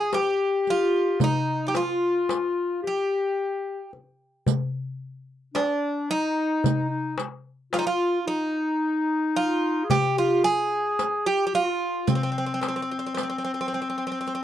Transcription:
0.00 0.14 G#4 medium
0.12 1.21 G4 medium
0.12 0.69 G4 medium
0.12 riq soft
0.12 darbuka tek medium
0.67 1.23 F4 medium
0.67 riq soft
0.67 darbuka ka soft
1.20 1.76 D#4 medium
1.20 1.68 D#4 medium
1.20 riq medium
1.20 darbuka dum medium
1.68 1.75 G4 medium
1.74 2.82 F4 medium
1.74 2.87 F4 medium
1.74 riq soft
1.74 darbuka tek medium
2.29 riq soft
2.29 darbuka tek medium
2.83 3.88 G4 medium
2.83 darbuka ka soft
2.87 3.90 G4 medium
3.93 darbuka ka soft
4.47 riq medium
4.47 darbuka dum medium
5.54 6.12 D4 medium
5.54 6.11 D4 medium
5.54 riq soft
5.54 darbuka tek medium
6.10 6.89 D#4 medium
6.10 7.15 D#4 loud
6.10 riq soft
6.10 darbuka ka soft
6.64 riq medium
6.64 darbuka dum medium
6.89 7.16 D#4 medium
7.18 riq soft
7.18 darbuka tek medium
7.73 7.86 F4 medium
7.73 7.78 F4 medium
7.73 riq soft
7.73 darbuka tek medium
7.79 7.86 D#4 medium
7.87 8.27 F4 medium
7.87 8.18 F4 medium
8.21 8.27 F4 medium
8.26 9.86 D#4 medium
8.26 9.36 D#4 medium
8.26 darbuka ka soft
9.36 9.87 F4 loud
9.36 darbuka ka soft
9.84 9.92 G#4 medium
9.90 10.45 G4 medium
9.90 10.18 G4 loud
9.90 riq medium
9.90 darbuka dum medium
10.18 10.44 F4 medium
10.44 11.28 G#4 medium
10.44 11.26 G#4 loud
10.99 riq soft
10.99 darbuka tek medium
11.26 11.45 G4 medium
11.26 11.55 G4 medium
11.47 11.54 G4 medium
11.53 12.10 F4 medium
11.53 12.10 F4 loud
11.53 riq soft
11.53 darbuka ka soft
12.07 12.14 C4 medium
12.07 14.44 C4 medium
12.07 riq medium
12.07 darbuka dum medium
12.15 12.22 C4 medium
12.23 12.30 C4 medium
12.32 12.37 C4 medium
12.38 12.45 C4 medium
12.46 12.53 C4 medium
12.54 12.60 C4 medium
12.61 12.67 C4 medium
12.61 riq soft
12.61 darbuka tek medium
12.68 12.75 C4 medium
12.76 12.81 C4 medium
12.82 12.90 C4 medium
12.91 12.98 C4 medium
12.99 13.05 C4 medium
13.06 13.13 C4 medium
13.14 13.21 C4 medium
13.14 riq medium
13.14 darbuka tek medium
13.23 13.28 C4 soft
13.30 13.36 C4 medium
13.38 13.43 C4 soft
13.45 13.51 C4 medium
13.54 13.59 C4 soft
13.61 13.66 C4 medium
13.68 13.73 C4 medium
13.73 13.81 C4 medium
13.73 riq soft
13.73 darbuka ka soft
13.82 13.88 C4 soft
13.90 13.96 C4 soft
13.98 14.04 C4 soft
14.07 14.10 C4 medium
14.12 14.18 C4 soft
14.21 14.26 C4 medium
14.27 14.34 C4 soft
14.27 riq soft
14.35 14.41 C4 medium

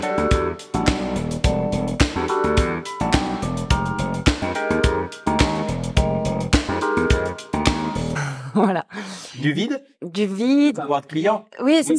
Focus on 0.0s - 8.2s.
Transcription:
0.02 0.10 F#3 medium
0.02 0.46 D4 medium
0.02 0.47 F#4 medium
0.02 0.47 A4 loud
0.02 closed hi-hat medium
0.09 0.50 G3 loud
0.18 0.27 D2 medium
0.18 closed hi-hat soft
0.31 0.51 E2 loud
0.31 kick loud
0.31 closed hi-hat loud
0.59 closed hi-hat medium
0.74 0.84 A1 medium
0.74 1.16 G3 medium
0.74 1.16 D4 medium
0.74 1.17 F#4 medium
0.74 1.17 A4 medium
0.74 closed hi-hat soft
0.87 1.17 B1 medium
0.87 kick loud
0.87 snare loud
0.87 clap medium
1.16 1.36 D#1 medium
1.16 closed hi-hat medium
1.31 closed hi-hat medium
1.44 1.64 E1 loud
1.44 1.88 G3 medium
1.44 1.88 D4 medium
1.44 1.88 F#4 medium
1.44 1.88 A4 medium
1.44 kick loud
1.44 closed hi-hat medium
1.72 1.93 E1 medium
1.72 closed hi-hat medium
1.88 closed hi-hat soft
2.00 kick loud
2.00 snare loud
2.00 clap medium
2.16 2.25 E2 medium
2.16 2.24 G3 medium
2.16 2.24 D4 medium
2.16 2.24 F#4 medium
2.16 2.24 A4 medium
2.28 2.73 G3 loud
2.28 2.73 D4 medium
2.28 2.73 F#4 medium
2.28 2.73 A4 loud
2.28 closed hi-hat medium
2.44 2.58 D2 medium
2.44 closed hi-hat soft
2.57 2.78 E2 loud
2.57 kick loud
2.57 closed hi-hat medium
2.85 3.00 B5 medium
2.85 closed hi-hat medium
3.00 3.10 A1 medium
3.00 3.43 G3 medium
3.00 3.43 D4 medium
3.00 3.43 F#4 medium
3.00 3.43 A4 medium
3.00 3.13 A5 medium
3.00 closed hi-hat soft
3.13 3.34 B1 loud
3.13 3.40 G5 medium
3.13 kick loud
3.13 snare loud
3.13 clap medium
3.42 3.62 E1 medium
3.42 3.69 D5 medium
3.42 closed hi-hat medium
3.57 closed hi-hat medium
3.70 3.91 F1 loud
3.70 4.14 G#3 medium
3.70 4.14 D#4 medium
3.70 4.14 G4 medium
3.70 4.15 A#4 loud
3.70 kick loud
3.70 closed hi-hat medium
3.86 closed hi-hat soft
3.99 4.19 F1 medium
3.99 closed hi-hat medium
4.14 closed hi-hat soft
4.27 muted slap bass stroke soft
4.27 kick loud
4.27 snare loud
4.27 clap medium
4.42 4.52 F2 medium
4.42 4.50 G#3 medium
4.42 4.50 D#4 medium
4.42 4.50 G4 medium
4.42 4.51 A#4 medium
4.42 closed hi-hat soft
4.55 4.99 G#3 medium
4.55 4.99 D#4 loud
4.55 4.99 G4 medium
4.55 4.99 A#4 loud
4.55 closed hi-hat medium
4.70 4.80 D#2 medium
4.70 closed hi-hat soft
4.84 5.04 F2 loud
4.84 kick loud
4.84 closed hi-hat medium
5.12 closed hi-hat medium
5.26 5.37 D2 medium
5.26 5.69 G#3 medium
5.26 5.69 D#4 medium
5.26 5.69 G4 medium
5.26 5.69 A#4 medium
5.26 closed hi-hat soft
5.40 5.61 D#2 medium
5.40 kick loud
5.40 snare loud
5.40 clap medium
5.55 closed hi-hat soft
5.68 5.89 E1 medium
5.68 closed hi-hat medium
5.84 closed hi-hat medium
5.97 6.17 F1 loud
5.97 6.41 G#3 medium
5.97 6.41 D#4 medium
5.97 6.41 G4 medium
5.97 6.41 A#4 loud
5.97 kick loud
5.97 closed hi-hat loud
6.25 6.45 F1 loud
6.25 closed hi-hat medium
6.40 closed hi-hat soft
6.53 muted slap bass stroke soft
6.53 kick loud
6.53 snare loud
6.53 clap medium
6.68 6.78 F2 medium
6.68 6.77 G#3 medium
6.68 6.77 D#4 medium
6.68 6.77 G4 medium
6.68 6.77 A#4 medium
6.81 7.26 G#3 loud
6.81 7.26 D#4 medium
6.81 7.26 G4 medium
6.81 7.26 A#4 loud
6.81 closed hi-hat medium
6.97 7.06 E2 loud
6.97 closed hi-hat soft
7.10 7.31 F2 loud
7.10 kick loud
7.10 closed hi-hat medium
7.25 closed hi-hat soft
7.38 closed hi-hat medium
7.53 7.63 D2 medium
7.53 7.96 G#3 medium
7.53 7.96 D#4 medium
7.53 7.96 G4 medium
7.53 7.96 A#4 medium
7.53 closed hi-hat soft
7.66 7.87 D#2 medium
7.66 kick loud
7.66 snare loud
7.66 clap medium
7.95 8.15 D#1 medium
7.95 open hi-hat medium
8.10 closed hi-hat medium

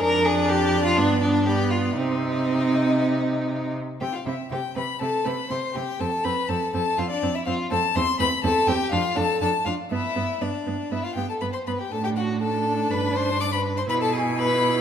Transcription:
0.01 0.99 F2 medium
0.01 1.00 D4 medium
0.01 0.27 A#4 loud
0.01 1.44 D5 medium
0.25 0.50 G#4 loud
0.48 0.85 G4 loud
0.85 0.98 F4 loud
0.97 1.96 G2 medium
0.97 1.47 B3 medium
0.97 1.20 D4 loud
1.21 1.47 D4 medium
1.46 1.99 B3 medium
1.46 1.72 G4 loud
1.46 1.99 D5 medium
1.70 1.96 F4 medium
1.97 3.76 C3 medium
1.97 3.81 C4 medium
1.97 3.72 D#4 medium
1.97 3.75 D#5 medium
4.00 4.09 C3 medium
4.00 4.09 C4 soft
4.00 4.06 G4 medium
4.00 4.17 G5 medium
4.12 4.18 F4 soft
4.12 4.27 F5 medium
4.26 4.34 C3 soft
4.26 4.35 C4 soft
4.26 4.34 E4 medium
4.26 4.51 E5 medium
4.51 4.59 C3 medium
4.51 4.60 C4 soft
4.51 4.60 G4 medium
4.51 4.75 G5 medium
4.75 4.84 C3 soft
4.75 4.83 C4 soft
4.75 4.84 B4 medium
4.75 5.00 B5 medium
5.00 5.10 C3 soft
5.00 5.08 C4 soft
5.00 5.26 A4 medium
5.00 5.28 A5 medium
5.24 5.34 C3 medium
5.24 5.33 C4 soft
5.24 5.48 B4 medium
5.24 5.52 B5 medium
5.49 5.59 C3 soft
5.49 5.58 C4 soft
5.49 5.74 C5 medium
5.49 5.77 C6 medium
5.75 5.84 C3 soft
5.75 5.83 C4 soft
5.75 6.01 G4 medium
5.75 6.02 G5 medium
5.99 6.08 F2 medium
5.99 6.08 C4 medium
5.99 6.26 A4 medium
5.99 6.25 A5 medium
6.24 6.33 F2 medium
6.24 6.32 C4 medium
6.24 6.51 B4 medium
6.24 6.50 B5 medium
6.49 6.58 F2 medium
6.49 6.57 C4 medium
6.49 6.73 A4 medium
6.49 6.73 A5 medium
6.73 6.82 F2 medium
6.73 6.82 C4 medium
6.73 6.97 A4 medium
6.73 7.00 A5 medium
6.97 7.06 F2 medium
6.97 7.06 C4 soft
6.97 7.02 F4 medium
6.97 7.09 F5 medium
7.10 7.34 D4 medium
7.10 7.36 D5 medium
7.23 7.31 F2 medium
7.23 7.31 C4 medium
7.35 7.46 E4 medium
7.35 7.45 E5 medium
7.46 7.55 F2 medium
7.46 7.55 C4 medium
7.46 7.70 F4 medium
7.46 7.54 F5 medium
7.71 7.80 F2 medium
7.71 7.79 C4 medium
7.71 7.79 A4 medium
7.71 7.97 A5 loud
7.95 8.04 E2 medium
7.95 8.04 C4 medium
7.95 8.03 C5 medium
7.95 8.19 C6 loud
8.19 8.28 E2 medium
8.19 8.28 C4 medium
8.19 8.27 B4 medium
8.19 8.43 B5 medium
8.44 8.52 E2 medium
8.44 8.52 C4 medium
8.44 8.70 A4 medium
8.44 8.69 A5 loud
8.67 8.76 E2 medium
8.67 8.76 C4 medium
8.67 8.93 G4 medium
8.67 8.91 G5 loud
8.92 9.00 F2 medium
8.92 9.00 D4 medium
8.92 9.18 F4 medium
8.92 9.18 F5 medium
9.15 9.25 F2 medium
9.15 9.23 D4 medium
9.15 9.41 A4 medium
9.15 9.40 A5 loud
9.41 9.49 F2 medium
9.41 9.49 D4 medium
9.41 9.49 A4 medium
9.41 9.65 A5 medium
9.65 9.73 F2 medium
9.65 9.75 D4 medium
9.65 9.73 F4 medium
9.65 9.73 F5 medium
9.91 9.99 G2 medium
9.91 10.00 B3 medium
9.91 10.43 E4 medium
9.91 10.43 E5 medium
10.15 10.24 G2 medium
10.15 10.23 B3 medium
10.41 10.49 G2 medium
10.41 10.49 B3 soft
10.41 10.91 D4 medium
10.41 10.93 D5 medium
10.66 10.74 G2 medium
10.66 10.74 B3 soft
10.91 10.99 G2 soft
10.91 11.00 B3 soft
10.91 11.05 E4 medium
10.91 11.03 E5 medium
11.03 11.17 F4 medium
11.03 11.14 F5 medium
11.15 11.24 G2 medium
11.15 11.25 B3 soft
11.15 11.28 G4 medium
11.15 11.28 G5 medium
11.29 11.42 A4 medium
11.29 11.34 A5 medium
11.41 11.50 G2 soft
11.41 11.49 B3 soft
11.41 11.52 B4 medium
11.41 11.46 B5 medium
11.53 11.66 C5 soft
11.53 11.58 C6 medium
11.67 11.75 G2 soft
11.67 11.76 B3 soft
11.67 11.79 B4 medium
11.67 11.72 B5 medium
11.79 11.85 G4 medium
11.79 11.93 G5 medium
11.92 12.87 A2 medium
11.92 13.85 D4 medium
11.92 11.97 A4 medium
11.92 12.04 A5 medium
12.04 12.09 G4 medium
12.04 12.09 G5 medium
12.16 12.40 F#4 medium
12.16 12.24 F#5 medium
12.41 12.92 A4 medium
12.41 12.93 A5 medium
12.91 13.87 G2 medium
12.91 13.17 B4 medium
12.91 13.17 B5 medium
13.16 13.40 C5 medium
13.16 13.42 C6 medium
13.40 13.45 D5 medium
13.40 13.52 D6 loud
13.52 13.79 B4 medium
13.52 13.60 B5 medium
13.77 13.88 C5 medium
13.77 13.82 C6 medium
13.88 14.80 B2 medium
13.88 14.80 E4 medium
13.88 14.01 B4 medium
13.88 13.94 B5 loud
14.01 14.13 A4 medium
14.01 14.15 A5 medium
14.13 14.21 G#4 medium
14.13 14.40 G#5 medium
14.37 14.80 B4 medium
14.37 14.80 B5 medium

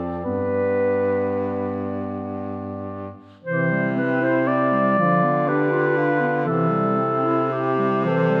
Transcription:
0.00 0.24 F2 soft
0.00 0.27 C4 soft
0.00 3.08 D5 soft
0.24 3.10 G2 soft
0.24 3.14 B3 soft
0.24 1.84 B4 medium
3.44 4.94 C3 medium
3.44 3.73 E3 soft
3.44 4.95 E4 medium
3.44 3.93 C5 medium
3.71 3.98 G3 soft
3.96 4.23 C4 soft
3.96 4.25 B4 medium
4.22 4.48 E4 soft
4.22 4.49 C5 medium
4.47 4.74 C4 soft
4.47 5.49 D5 medium
4.72 4.97 G3 soft
4.98 6.45 D3 soft
4.98 5.25 F3 soft
4.98 5.51 F4 soft
5.23 5.50 B3 soft
5.48 5.73 D4 soft
5.48 5.99 G4 medium
5.48 6.45 B4 medium
5.72 5.98 F4 soft
5.97 6.22 D4 soft
5.97 6.47 F4 medium
6.20 6.45 B3 soft
6.45 8.40 C3 medium
6.45 6.72 E3 soft
6.45 8.08 E4 medium
6.45 7.54 A4 medium
6.70 6.98 G3 soft
6.96 7.26 C4 soft
7.24 7.52 E4 soft
7.50 7.80 C4 soft
7.50 8.06 G4 medium
7.78 8.06 G3 soft
8.04 8.31 E3 soft
8.04 8.40 A4 medium
8.04 8.40 C5 medium
8.29 8.40 G3 soft

